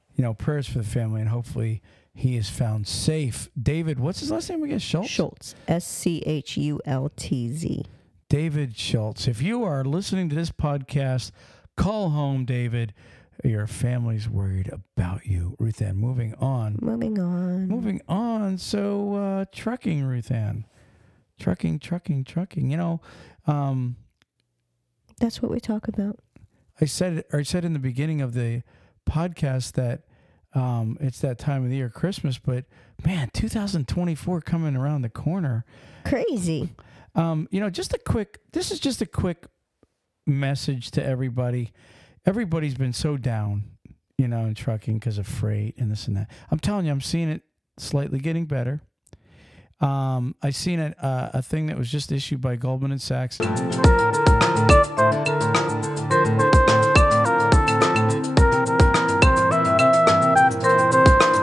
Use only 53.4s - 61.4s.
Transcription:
Already playing: analog synth pad A#2 F3 A3 A5, marimba F4
53.42 nylon-string guitar G2, closed hi-hat, cabasa, claves
53.56 nylon-string guitar C3, cabasa
53.70 nylon-string guitar C3, closed hi-hat, cabasa
53.77 flugelhorn C5
53.83 analog synth pad D3, nylon-string guitar F3, marimba A#4, flugelhorn A#4, kick, cabasa
53.98 nylon-string guitar A2, closed hi-hat
54.12 nylon-string guitar D3, flugelhorn A#4, cabasa
54.27 nylon-string guitar A2, kick, closed hi-hat, cabasa
54.41 nylon-string guitar F3, cross-stick, cabasa
54.55 nylon-string guitar A2, closed hi-hat, cabasa
54.69 nylon-string guitar D3, flugelhorn D5, kick, cabasa, claves
54.84 closed hi-hat, cabasa
54.97 nylon-string guitar A2, flugelhorn C5, marimba E5, cabasa
55.11 nylon-string guitar D3, closed hi-hat
55.26 nylon-string guitar D3, flugelhorn A#4, cabasa, claves
55.40 nylon-string guitar A2, closed hi-hat, cabasa
55.55 nylon-string guitar F3, cross-stick, cabasa
55.68 nylon-string guitar A2, cabasa
55.83 nylon-string guitar D3, cabasa
55.97 nylon-string guitar A2, closed hi-hat, cabasa
56.11 nylon-string guitar F3, analog synth pad C4, marimba A#4, flugelhorn C5, cabasa
56.25 nylon-string guitar A2, cabasa
56.39 nylon-string guitar D3, flugelhorn C5, cabasa
56.53 kick, closed hi-hat, cabasa
56.67 nylon-string guitar A2, cross-stick, cabasa
56.81 nylon-string guitar D3, closed hi-hat, cabasa
56.95 nylon-string guitar D3, flugelhorn D5, kick, cabasa, claves
57.10 nylon-string guitar A2, closed hi-hat, cabasa
57.24 nylon-string guitar F3, flugelhorn A#4, marimba F5, cabasa
57.38 nylon-string guitar A2, closed hi-hat
57.52 nylon-string guitar D3, flugelhorn A4, kick, cabasa
57.67 nylon-string guitar A2, closed hi-hat, cabasa, claves
57.80 nylon-string guitar F3, cross-stick, cabasa
57.95 nylon-string guitar A2, closed hi-hat, cabasa, claves
58.09 nylon-string guitar D3, cabasa
58.24 closed hi-hat, cabasa
58.37 nylon-string guitar G2, analog synth pad A#2 E3 A#4, flugelhorn A#4, marimba A#4, kick, cabasa
58.51 nylon-string guitar C3, closed hi-hat
58.66 nylon-string guitar C3, flugelhorn A#4, cabasa
58.80 nylon-string guitar G2, kick, closed hi-hat, cabasa
58.94 nylon-string guitar E3, cross-stick, cabasa
59.08 nylon-string guitar G2, closed hi-hat, cabasa
59.22 nylon-string guitar C3, flugelhorn C5, kick, cabasa, claves
59.36 nylon-string guitar G2, closed hi-hat, cabasa
59.51 nylon-string guitar E3, flugelhorn E5, marimba E5, cabasa
59.65 nylon-string guitar G2, closed hi-hat
59.79 nylon-string guitar C3, flugelhorn E5, cabasa, claves
59.93 closed hi-hat, cabasa
60.07 nylon-string guitar G2, cross-stick, cabasa
60.21 nylon-string guitar C3, cabasa
60.35 nylon-string guitar C3, flugelhorn G5, cabasa
60.49 nylon-string guitar G2, closed hi-hat, cabasa
60.60 nylon-string guitar E3, analog synth pad D4, marimba A#4, flugelhorn C5, closed hi-hat, cabasa
60.69 closed hi-hat
60.77 nylon-string guitar G2, closed hi-hat, cabasa
60.91 nylon-string guitar C3, flugelhorn C5, cabasa
61.06 nylon-string guitar G2, kick, closed hi-hat, cabasa
61.20 nylon-string guitar E3, cross-stick, cabasa
61.33 nylon-string guitar G2, closed hi-hat, cabasa

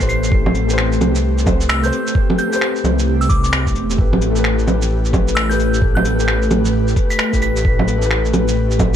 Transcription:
Already playing: ambient pad A3 C4 G4, felt piano C5
0.00 detuned saw bass A1, felt piano A3 G4 B4 C5, kick, shaker
0.09 synth bell C7, cabasa
0.24 shaker
0.30 felt piano A3 G4 B4 C5, kick
0.46 low bongo
0.55 cabasa
0.65 felt piano A3 G4
0.69 felt piano B4, shaker
0.73 felt piano C5
0.78 finger snap
0.92 shaker
1.01 detuned saw bass C2, low bongo, cabasa
1.15 shaker
1.38 shaker
1.44 felt piano A3 G4 B4 C5, kick, low bongo, cabasa
1.61 shaker
1.69 synth bell E6, finger snap
1.82 felt piano A3 G4 B4 C5, synth bell G6, shaker
1.93 cabasa
2.07 shaker
2.13 felt piano A3 G4 B4, kick
2.17 felt piano C5
2.30 low bongo
2.38 synth bell G6, cabasa
2.48 felt piano A3 G4
2.53 felt piano B4 C5, synth bell G6, shaker
2.61 finger snap
2.76 shaker
2.84 detuned saw bass C2, low bongo, cabasa
2.99 shaker
3.21 synth bell E6, shaker
3.29 synth bell D6, kick, cabasa
3.44 synth bell D6, shaker
3.53 finger snap
3.67 kick, shaker
3.75 detuned saw bass E1, cabasa
3.90 shaker
3.96 detuned saw bass A1, felt piano A3 G4, ambient pad B4, kick
4.00 felt piano B4
4.13 low bongo
4.22 cabasa
4.31 felt piano A3
4.35 felt piano G4 B4, shaker
4.44 finger snap
4.59 shaker
4.66 detuned saw bass A1, low bongo, cabasa
4.82 shaker
5.05 shaker
5.11 felt piano A3 G4, kick, low bongo, cabasa
5.15 felt piano B4
5.28 shaker
5.35 synth bell E6, finger snap
5.48 felt piano A3 G4 B4, synth bell G6, shaker
5.58 detuned saw bass A1, cabasa
5.74 shaker
5.80 felt piano A3 G4 B4, kick
5.95 synth bell G6, low bongo
6.05 cabasa
6.15 felt piano A3
6.19 felt piano G4 B4, shaker
6.28 finger snap
6.42 shaker
6.50 detuned saw bass A1, low bongo, cabasa
6.65 shaker
6.73 detuned saw bass A1
6.88 shaker
6.94 felt piano A3 G4 B4, kick, cabasa
7.10 synth bell B6, shaker
7.19 finger snap
7.31 detuned saw bass A1, felt piano A3 G4, kick, shaker
7.35 felt piano B4
7.42 synth bell B6, cabasa
7.56 shaker
7.63 felt piano A3 G4, kick
7.68 felt piano B4
7.79 low bongo
7.88 cabasa
7.98 felt piano A3 G4, shaker
8.06 felt piano B4
8.11 finger snap
8.25 shaker
8.34 detuned saw bass A1, low bongo, cabasa
8.48 shaker
8.71 shaker
8.78 felt piano A3 G4, kick, low bongo, cabasa
8.82 felt piano B4

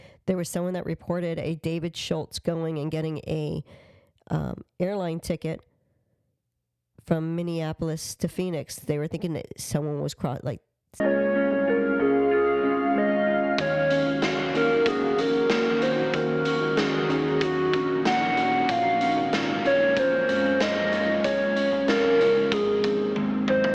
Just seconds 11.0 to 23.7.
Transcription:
Already playing: clean electric guitar G#3 C#4 F4, ambient pad C#4
11.04 analog synth bass C#2, ambient pad G#3 F5, soft synth lead C#5
11.35 clean electric guitar C#4
11.51 analog synth bass C2
11.68 clean electric guitar F4, soft synth lead A#4
11.99 analog synth bass C#2, clean electric guitar C#4, soft synth lead G#4
12.31 clean electric guitar F4
12.62 analog synth bass G#1, clean electric guitar C#4
12.95 clean electric guitar G#3, soft synth lead D#5
13.27 clean electric guitar F4
13.58 analog synth bass D#2, clean electric guitar D#3, ambient pad D#3 A#3 F#4, soft synth lead C#5, kick, closed hi-hat
13.90 clean electric guitar C#4, closed hi-hat
14.06 analog synth bass C#2
14.22 clean electric guitar F#4, snare, closed hi-hat
14.54 analog synth bass D#2, clean electric guitar C#4, soft synth lead A#4, closed hi-hat
14.86 clean electric guitar F#4, soft synth lead G#4, kick, closed hi-hat
15.18 analog synth bass A#1, clean electric guitar C#4, soft synth lead A#4, closed hi-hat
15.50 clean electric guitar A#3, snare, closed hi-hat
15.82 clean electric guitar F#4, soft synth lead C5, closed hi-hat
16.12 analog synth bass D#2, clean electric guitar D#3, ambient pad D#4, soft synth lead A#4, kick, closed hi-hat
16.45 clean electric guitar C#4, closed hi-hat
16.61 analog synth bass C#2
16.77 clean electric guitar F#4, soft synth lead G#4, snare, closed hi-hat
17.09 analog synth bass D#2, clean electric guitar C#4, closed hi-hat
17.41 clean electric guitar F#4, soft synth lead F#4, kick, closed hi-hat
17.73 analog synth bass A#1, clean electric guitar C#4, kick, closed hi-hat
18.05 clean electric guitar A#3, soft synth lead F#5, snare, closed hi-hat
18.37 clean electric guitar F#4, closed hi-hat
18.67 analog synth bass A#1, clean electric guitar A#2, ambient pad G#3 A#3 C#4, soft synth lead F5, kick, closed hi-hat
19.01 clean electric guitar C#4, closed hi-hat
19.17 analog synth bass G#1
19.33 clean electric guitar F4, snare, closed hi-hat
19.65 analog synth bass A#1, clean electric guitar C#4, soft synth lead C#5, closed hi-hat
19.97 clean electric guitar F4, soft synth lead C5, kick, closed hi-hat
20.29 analog synth bass F2, clean electric guitar C#4, closed hi-hat
20.60 clean electric guitar G#3, soft synth lead D#5, snare, closed hi-hat
20.92 clean electric guitar F4, closed hi-hat
21.23 analog synth bass C#2, ambient pad F3, soft synth lead C#5, kick, closed hi-hat
21.56 clean electric guitar C#4, closed hi-hat
21.72 analog synth bass C2
21.88 clean electric guitar F4, soft synth lead A#4, snare, closed hi-hat
22.20 analog synth bass C#2, clean electric guitar C#4, closed hi-hat
22.51 analog synth bass G#1, clean electric guitar G#2, ambient pad D#3 C4, soft synth lead G#4, kick, closed hi-hat
22.84 analog synth bass D#2, clean electric guitar C4, kick, closed hi-hat
23.15 clean electric guitar G#3, high tom
23.47 clean electric guitar D#4, soft synth lead C5, mid tom
23.64 floor tom

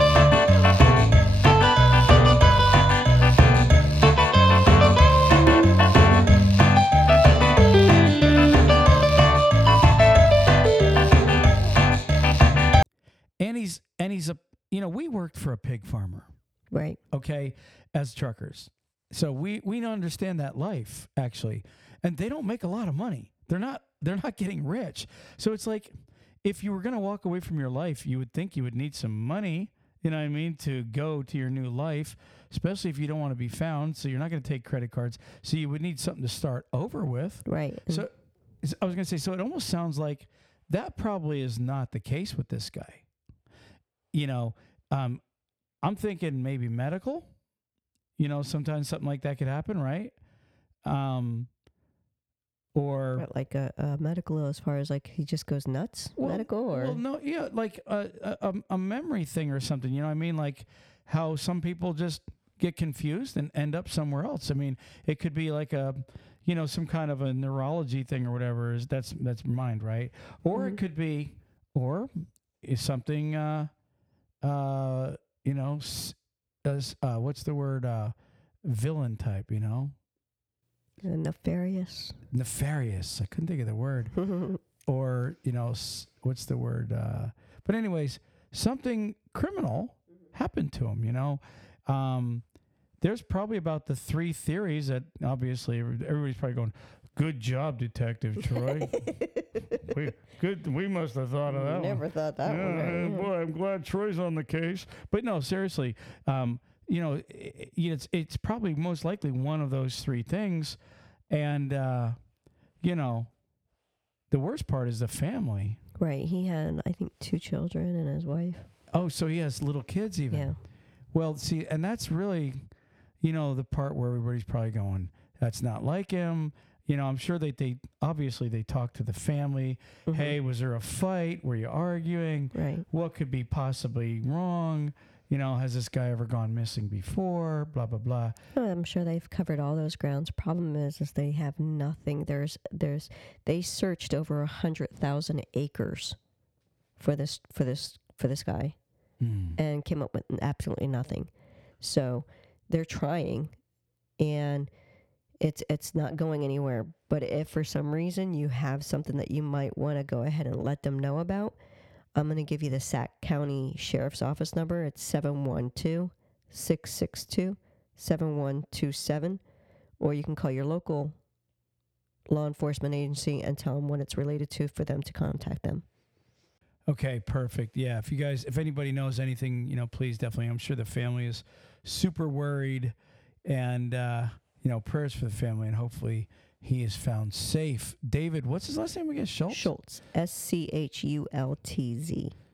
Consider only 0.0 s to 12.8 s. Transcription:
Already playing: fingered electric bass D2
0.00 clean electric guitar D5
0.15 clean electric guitar A3 D4 E4, bombo rim, cowbell, high conga, short guiro
0.32 clean electric guitar A3 D4 F#4, low conga, short guiro
0.48 fingered electric bass F#2, cowbell, high conga, long guiro
0.64 clean electric guitar A3 D4 F#4, bombo rim
0.80 fingered electric bass B1, clean electric guitar A3 D4 F#4, bombo low, bombo rim, cowbell, high conga, low conga, low timbale, short guiro
0.96 fingered electric bass A1, short guiro
1.12 fingered electric bass G1, bombo low, cowbell, high conga, long guiro
1.44 clean electric guitar B3 D4 G4 A4, bombo rim, cowbell, high conga, short guiro
1.60 clean electric guitar B3 D4 G4 B4, short guiro
1.76 fingered electric bass B1, cowbell, high conga, long guiro
1.92 clean electric guitar B3 D4 G4
2.09 fingered electric bass B1, clean electric guitar B3 D4 G4 D5, bombo low, bombo rim, cowbell, high conga, low timbale, short guiro
2.25 clean electric guitar D5, short guiro
2.41 fingered electric bass G1, clean electric guitar B4, bombo low, cowbell, high conga, long guiro
2.59 clean electric guitar B4
2.73 clean electric guitar B3 D4 G4, bombo rim, cowbell, high conga, short guiro
2.89 clean electric guitar B3 D4 G4, short guiro
3.05 fingered electric bass B1, cowbell, high conga, long guiro
3.22 clean electric guitar B3 D4 G4
3.38 fingered electric bass B1, clean electric guitar B3 D4 G4, bombo low, bombo rim, cowbell, high conga, low conga, low timbale, short guiro
3.55 short guiro
3.70 fingered electric bass D2, bombo low, cowbell, high conga, long guiro
4.02 clean electric guitar A3 D4 F#4 A4, bombo rim, cowbell, high conga, short guiro
4.18 clean electric guitar A3 D4 F#4 B4, short guiro
4.33 fingered electric bass F#2, clean electric guitar C5, cowbell, high conga, long guiro
4.50 clean electric guitar A3 D4 F#4
4.66 fingered electric bass F#2, clean electric guitar A3 D4 F#4, bombo low, bombo rim, cowbell, high conga, low timbale, short guiro
4.81 clean electric guitar D5, short guiro
4.96 fingered electric bass D2, clean electric guitar C5, bombo low, cowbell, high conga, long guiro
5.30 clean electric guitar A3 D4 F#4, bombo rim, cowbell, high conga, high timbale, short guiro
5.46 clean electric guitar A3 D4 F#4, low conga, high timbale, short guiro
5.63 fingered electric bass F#2, cowbell, high conga, long guiro
5.79 clean electric guitar A3 D4 F#4, bombo rim
5.95 fingered electric bass F#2, clean electric guitar A3 D4 F#4, bombo low, bombo rim, cowbell, high conga, low conga, low timbale, short guiro
6.11 low timbale, short guiro
6.27 fingered electric bass G2, bombo low, cowbell, high conga, long guiro
6.59 clean electric guitar B3 D4 G4, bombo rim, cowbell, high conga, short guiro
6.76 clean electric guitar G5, short guiro
6.92 fingered electric bass D2, cowbell, high conga, long guiro
7.08 clean electric guitar B3 D4 G4 E5
7.24 fingered electric bass D2, clean electric guitar B3 D4 G4 D5, bombo low, bombo rim, cowbell, high conga, low timbale, short guiro
7.40 clean electric guitar B3 D4 F#4 B4, short guiro
7.57 fingered electric bass G2, clean electric guitar A4, bombo low, cowbell, high conga, long guiro
7.74 clean electric guitar G4
7.88 clean electric guitar B3 D4 E4 G4, bombo rim, cowbell, high conga, short guiro
8.05 clean electric guitar D4, short guiro
8.21 fingered electric bass D2, clean electric guitar D4, cowbell, high conga, long guiro
8.36 clean electric guitar B3 D4 E4
8.52 fingered electric bass D2, clean electric guitar B3 D4 G4, bombo low, bombo rim, cowbell, high conga, low conga, low timbale, short guiro
8.69 clean electric guitar B3 D4 G4 D5, short guiro
8.86 fingered electric bass D2, clean electric guitar C5, bombo low, cowbell, high conga, long guiro
9.03 clean electric guitar D5
9.18 clean electric guitar A3 D4 F#4 D5, bombo rim, cowbell, high conga, short guiro
9.35 short guiro
9.51 fingered electric bass A1, cowbell, high conga, long guiro
9.67 clean electric guitar A3 D4 F#4 B5
9.82 fingered electric bass A1, clean electric guitar A3 D4 F#4 A5, bombo low, bombo rim, cowbell, high conga, short guiro
9.99 clean electric guitar A3 D4 A4 E5, short guiro
10.15 fingered electric bass G1, bombo low, cowbell, high conga, long guiro
10.31 clean electric guitar D5
10.47 clean electric guitar B3 D4 G4 B4, bombo rim, cowbell, high conga, short guiro
10.64 clean electric guitar A4, short guiro
10.79 fingered electric bass D2, clean electric guitar G4, cowbell, high conga, long guiro
10.96 clean electric guitar B3 D4 G4, bombo rim
11.11 fingered electric bass D2, clean electric guitar B3 D4 G4, bombo low, bombo rim, cowbell, high conga, low conga, low timbale, short guiro
11.27 clean electric guitar B3 D4 G4, short guiro
11.44 fingered electric bass G1, bombo low, cowbell, high conga, long guiro
11.75 clean electric guitar B3 D4 G4, bombo rim, cowbell, high conga, short guiro
11.92 short guiro
12.08 fingered electric bass D2, cowbell, high conga, long guiro
12.23 clean electric guitar B3 D4 G4
12.40 fingered electric bass D2, clean electric guitar B3 D4 G4, bombo low, bombo rim, cowbell, high conga, short guiro
12.56 clean electric guitar B3 D4 G4, short guiro
12.73 fingered electric bass G1, clean electric guitar G5, bombo low, cowbell, high conga, long guiro

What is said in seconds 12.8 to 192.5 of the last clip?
and he's and he's a you know we worked for a pig farmer, Right. okay, as truckers, so we we understand that life actually, and they don't make a lot of money. They're not they're not getting rich. So it's like if you were going to walk away from your life, you would think you would need some money. You know what I mean? To go to your new life, especially if you don't want to be found. So you're not going to take credit cards. So you would need something to start over with. Right. So I was going to say, so it almost sounds like that probably is not the case with this guy. You know, um, I'm thinking maybe medical. You know, sometimes something like that could happen, right? Um, or like a, a medical as far as like he just goes nuts Well- medical or well, no, yeah, like a, a a memory thing or something. You know, what I mean, like how some people just get confused and end up somewhere else. I mean, it could be like a, you know, some kind of a neurology thing or whatever. Is that's that's mind, right? Or it could be, or is something, uh, uh, you know, uh, what's the word, uh, villain type. You know, nefarious. nefarious. I couldn't think of the word. or you know what's the word uh but anyways something criminal happened to him you know um there's probably about the three theories that obviously everybody's probably going good job detective troy we good we must have thought of that one Never thought that one. yeah, Right? boy, I'm glad Troy's on the case. But no, seriously, um, you know, it's it's probably most likely one of those three things, and uh, you know, the worst part is the family. Right. He had, I think, two children and his wife. Oh, so he has little kids even. Yeah. Well, see, and that's really, you know, the part where everybody's probably going, "That's not like him." You know, I'm sure that they obviously they talk to the family. Mm-hmm. Hey, was there a fight? Were you arguing? Right. what could be possibly wrong? You know, has this guy ever gone missing before? Blah blah blah. Well, I'm sure they've covered all those grounds. Problem is, is they have nothing. There's, there's, they searched over a hundred thousand acres for this, for this, for this guy, hmm. and came up with absolutely nothing. So they're trying, and it's it's not going anywhere. But if for some reason you have something that you might want to go ahead and let them know about, I'm going to give you the Sac County Sheriff's Office number. It's 712 662 7127. Or you can call your local law enforcement agency and tell them what it's related to for them to contact them. Okay, perfect. Yeah, if you guys, if anybody knows anything, you know, please definitely. I'm sure the family is super worried, and uh, you know, prayers for the family, and hopefully he is found safe. David, what's his last name again? Schultz. Schultz. S C H U L T Z.